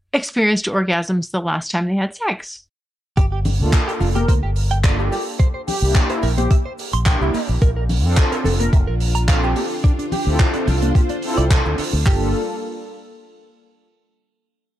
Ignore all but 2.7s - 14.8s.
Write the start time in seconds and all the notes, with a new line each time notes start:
3.17 G1 G4, kick, closed hi-hat, cabasa
3.32 G4
3.45 open hi-hat, low conga, cabasa
3.59 D2 A#3 D4 F4 A4, cabasa
3.73 kick, clap, closed hi-hat, cabasa
3.88 G4, closed hi-hat
4.00 F1 F4, open hi-hat, low conga, cabasa
4.15 G4 A#4, closed hi-hat, high conga, cabasa
4.28 D2 C5, kick, closed hi-hat, cabasa
4.43 G1 G4
4.56 open hi-hat, cabasa
4.71 G5, closed hi-hat, cabasa
4.84 A#3 D4 F4 A4 D5, kick, clap, closed hi-hat, cabasa
4.99 D4 G4, cabasa
5.12 G3 G4, open hi-hat, cabasa
5.26 cabasa
5.39 C5, kick, closed hi-hat, cabasa
5.54 C5
5.67 G4, open hi-hat, low conga, cabasa
5.82 C2 A#3 D4 E4 G4, cabasa
5.95 kick, clap
6.10 E4 C5, closed hi-hat
6.23 A#1 A#4, open hi-hat, cabasa
6.38 G4 C5, closed hi-hat, high conga, cabasa
6.51 E5, kick, closed hi-hat, cabasa
6.65 C5
6.78 open hi-hat, cabasa
6.93 A#1 C6, closed hi-hat, cabasa
7.06 A#3 D4 E4 G4 G5, kick, clap, closed hi-hat, cabasa
7.21 C2 E4 G4, cabasa
7.34 A#3, open hi-hat, cabasa
7.49 A#1, cabasa
7.61 A#1 D4 F4 A#4, kick, closed hi-hat, cabasa
7.76 A#4
7.89 open hi-hat, low conga, cabasa
8.04 F2 C4 D4 F4 A4, cabasa
8.17 kick, clap, closed hi-hat, cabasa
8.32 A#4, closed hi-hat
8.44 F1 A4, open hi-hat, low conga, cabasa
8.60 A#4, closed hi-hat, high conga, cabasa
8.72 F1 E5, kick, closed hi-hat, cabasa
8.87 A#1 A#4
9.00 open hi-hat, cabasa
9.15 A#5, closed hi-hat, cabasa
9.28 C4 D4 F4 A4 F5, kick, clap, closed hi-hat, cabasa
9.43 F4 G4, cabasa
9.56 A#3 G4, open hi-hat, cabasa
9.71 cabasa
9.84 D4 C5, kick, closed hi-hat, cabasa
9.99 D4, closed hi-hat
10.12 G4, open hi-hat, low conga, cabasa
10.26 D2 C4 E4 F4 A4, cabasa
10.40 kick, clap, closed hi-hat
10.54 D4, closed hi-hat, cabasa
10.67 C2 C4 F4, open hi-hat, low conga, cabasa
10.82 D4, closed hi-hat, high conga, cabasa
10.95 G4, kick, closed hi-hat, cabasa
11.09 D4, closed hi-hat, cabasa
11.22 C4 E4 F4 A4, open hi-hat, cabasa
11.37 C2 D5, closed hi-hat, cabasa
11.50 A4, kick, clap, closed hi-hat
11.65 D2 A3, cabasa
11.78 D3, muted fingered electric bass stroke, open hi-hat, cabasa
11.93 D2, cabasa
12.05 G1 G3 A#3 D4 F4 G4 A4, kick, clap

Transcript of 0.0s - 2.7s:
experienced orgasms the last time they had sex.